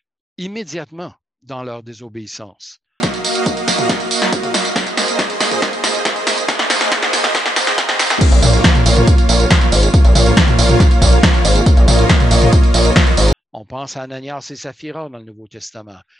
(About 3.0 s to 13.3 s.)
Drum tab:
CC |----------------|----------------|----------------|x---------------|
HH |xxoxxxoxxxoxxxox|xxoxxxoxxxoxxxox|xxoxxxoxxxoxxxox|xxoxxxoxxxoxxxox|
TB |xxxxxxxxxxxxxxxx|xxxxxxxxxxxxxxxx|xxxxxxxxxxxxxxxx|xxxxxxxxxxxxxxxx|
SD |o-----o-o--o--o-|o-o-o-o-o-o-o-o-|oooooooooooooooo|----o-------o---|
T2 |-------o-----o--|-------o--o-----|-------o-----o--|--o--o-o--------|
BD |o---o-o-o---o---|o---o-o-o---o---|o---o-o-o---o---|o---o---o---o---|

CC |----------------|----------------|
HH |xxoxxxoxxxoxxxox|xxoxxxoxxxoxxxox|
TB |xxxxxxxxxxxxxxxx|xxxxxxxxxxxxxxxx|
SD |----o---o---o---|----o-------o---|
T2 |--o--o-o--------|--o--o-o--------|
BD |o---o---o-o-o---|o---o---o---o---|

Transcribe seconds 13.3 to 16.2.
On pense à Ananias et Saphira dans le Nouveau Testament,